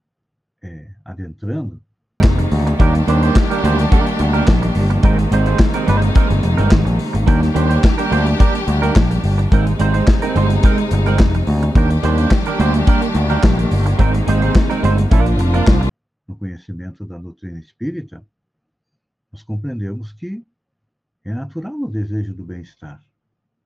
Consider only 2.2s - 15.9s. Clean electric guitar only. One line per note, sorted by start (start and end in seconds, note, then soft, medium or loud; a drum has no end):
2.23 muted clean electric guitar stroke soft
2.38 muted clean electric guitar stroke soft
2.67 muted clean electric guitar stroke soft
2.79 2.98 A#3 medium
2.79 2.95 D4 medium
2.79 2.94 G4 medium
2.79 2.93 A#4 medium
2.95 muted clean electric guitar stroke soft
3.08 3.23 A#3 medium
3.08 3.23 D4 medium
3.08 3.22 G4 medium
3.08 3.21 C5 medium
3.23 3.35 A#3 soft
3.23 3.36 D4 soft
3.23 3.36 G4 medium
3.23 3.36 C5 medium
3.36 muted clean electric guitar stroke soft
3.50 3.62 A#3 soft
3.50 3.63 D4 medium
3.50 3.64 G4 soft
3.50 3.64 A#4 medium
3.64 3.82 A#3 medium
3.64 3.79 D4 medium
3.64 3.78 G4 medium
3.64 3.78 C5 medium
3.78 muted clean electric guitar stroke soft
3.91 4.12 A#3 medium
3.91 4.06 D4 medium
3.91 4.06 G4 medium
3.91 4.05 A#4 medium
4.06 muted clean electric guitar stroke medium
4.19 muted clean electric guitar stroke soft
4.33 4.46 A#3 soft
4.33 4.47 D4 medium
4.33 4.47 G4 medium
4.33 4.47 A#4 medium
4.47 muted clean electric guitar stroke soft
4.62 muted clean electric guitar stroke soft
4.90 muted clean electric guitar stroke soft
5.03 5.22 G#3 medium
5.03 5.19 C4 medium
5.03 5.18 D#4 medium
5.03 5.17 A#4 medium
5.18 muted clean electric guitar stroke soft
5.32 5.47 G#3 medium
5.32 5.47 C4 medium
5.32 5.46 D#4 medium
5.32 5.46 C5 medium
5.47 5.58 G#3 medium
5.47 5.59 C4 medium
5.47 5.60 D#4 medium
5.47 5.60 C5 medium
5.74 5.86 G#3 soft
5.74 5.86 C4 medium
5.74 5.87 D#4 medium
5.74 5.88 A#4 medium
5.87 6.08 G#3 medium
5.87 6.02 C4 medium
5.87 6.01 D#4 medium
5.87 6.02 C5 medium
6.02 muted clean electric guitar stroke soft
6.15 6.34 G#3 medium
6.15 6.30 C4 medium
6.15 6.29 D#4 medium
6.15 6.28 A#4 medium
6.29 muted clean electric guitar stroke soft
6.43 muted clean electric guitar stroke soft
6.57 6.70 G#3 medium
6.57 6.70 C4 medium
6.57 6.71 D#4 medium
6.57 6.71 A#4 medium
6.85 muted clean electric guitar stroke soft
7.13 muted clean electric guitar stroke soft
7.27 7.46 A#3 medium
7.27 7.41 D4 medium
7.27 7.41 G4 medium
7.27 7.40 A#4 medium
7.41 muted clean electric guitar stroke soft
7.54 7.70 A#3 medium
7.54 7.69 D4 medium
7.54 7.69 G4 medium
7.54 7.68 C5 medium
7.69 7.82 A#3 soft
7.69 7.82 D4 medium
7.69 7.83 G4 medium
7.69 7.83 C5 medium
7.83 muted clean electric guitar stroke soft
7.98 8.10 A#3 soft
7.98 8.11 D4 soft
7.98 8.11 G4 medium
7.98 8.12 A#4 medium
8.11 8.30 A#3 medium
8.11 8.27 D4 medium
8.11 8.26 G4 medium
8.11 8.26 C5 medium
8.26 muted clean electric guitar stroke soft
8.39 8.58 A#3 medium
8.39 8.55 D4 medium
8.39 8.54 G4 medium
8.39 8.53 A#4 medium
8.55 muted clean electric guitar stroke medium
8.68 muted clean electric guitar stroke soft
8.82 8.94 A#3 medium
8.82 8.95 D4 medium
8.82 8.95 G4 medium
8.82 8.96 A#4 medium
8.95 muted clean electric guitar stroke soft
9.11 muted clean electric guitar stroke soft
9.38 muted clean electric guitar stroke soft
9.52 9.71 G#3 medium
9.52 9.67 C4 medium
9.52 9.66 D#4 medium
9.52 9.65 A#4 medium
9.67 muted clean electric guitar stroke soft
9.79 9.95 G#3 medium
9.79 9.94 C4 medium
9.79 9.94 D#4 medium
9.79 9.93 C5 medium
9.94 10.06 G#3 medium
9.94 10.07 C4 soft
9.94 10.07 D#4 medium
9.94 10.08 C5 medium
10.08 muted clean electric guitar stroke soft
10.22 10.34 G#3 soft
10.22 10.35 C4 medium
10.22 10.36 D#4 medium
10.22 10.36 A#4 medium
10.35 10.54 G#3 medium
10.35 10.50 C4 loud
10.35 10.50 D#4 medium
10.35 10.50 C5 medium
10.50 muted clean electric guitar stroke soft
10.64 10.82 G#3 medium
10.64 10.79 C4 medium
10.64 10.79 D#4 loud
10.64 10.78 A#4 medium
10.79 muted clean electric guitar stroke medium
10.93 muted clean electric guitar stroke soft
11.06 11.19 G#3 medium
11.06 11.20 C4 medium
11.06 11.20 D#4 medium
11.06 11.20 A#4 medium
11.21 muted clean electric guitar stroke soft
11.35 muted clean electric guitar stroke soft
11.63 muted clean electric guitar stroke soft
11.76 11.95 A#3 medium
11.76 11.91 D4 medium
11.76 11.90 G4 medium
11.76 11.89 A#4 medium
11.91 muted clean electric guitar stroke soft
12.03 12.18 A#3 medium
12.03 12.18 D4 medium
12.03 12.18 G4 medium
12.03 12.17 C5 medium
12.18 12.30 A#3 medium
12.18 12.31 D4 medium
12.18 12.31 G4 medium
12.18 12.32 C5 medium
12.31 muted clean electric guitar stroke soft
12.47 12.58 A#3 medium
12.47 12.59 D4 medium
12.47 12.59 G4 medium
12.47 12.60 A#4 medium
12.59 12.78 A#3 medium
12.59 12.74 D4 medium
12.59 12.74 G4 medium
12.59 12.74 C5 medium
12.75 muted clean electric guitar stroke soft
12.87 13.06 A#3 medium
12.87 13.02 D4 medium
12.87 13.01 G4 medium
12.87 13.01 A#4 medium
13.02 muted clean electric guitar stroke soft
13.16 muted clean electric guitar stroke soft
13.30 13.42 A#3 soft
13.30 13.42 D4 medium
13.30 13.43 G4 medium
13.30 13.43 A#4 medium
13.43 muted clean electric guitar stroke soft
13.58 muted clean electric guitar stroke soft
13.86 muted clean electric guitar stroke soft
13.99 14.18 G#3 medium
13.99 14.15 C4 medium
13.99 14.14 D#4 medium
13.99 14.13 A#4 medium
14.14 muted clean electric guitar stroke soft
14.27 14.42 G#3 medium
14.27 14.42 C4 medium
14.27 14.42 D#4 medium
14.27 14.41 C5 medium
14.42 14.54 G#3 soft
14.42 14.54 C4 medium
14.42 14.55 D#4 medium
14.42 14.56 C5 medium
14.55 muted clean electric guitar stroke soft
14.70 14.82 G#3 soft
14.70 14.83 C4 medium
14.70 14.83 D#4 medium
14.70 14.83 A#4 medium
14.83 15.02 G#3 medium
14.83 14.98 C4 medium
14.83 14.97 D#4 medium
14.83 14.98 C5 medium
14.98 muted clean electric guitar stroke soft
15.11 15.31 A#3 medium
15.11 15.27 D4 medium
15.11 15.26 F4 medium
15.11 15.25 A#4 medium
15.26 muted clean electric guitar stroke medium
15.39 muted clean electric guitar stroke soft
15.54 15.66 A#3 medium
15.54 15.67 D4 medium
15.54 15.67 F4 medium
15.54 15.67 A#4 medium
15.67 muted clean electric guitar stroke soft
15.81 muted clean electric guitar stroke soft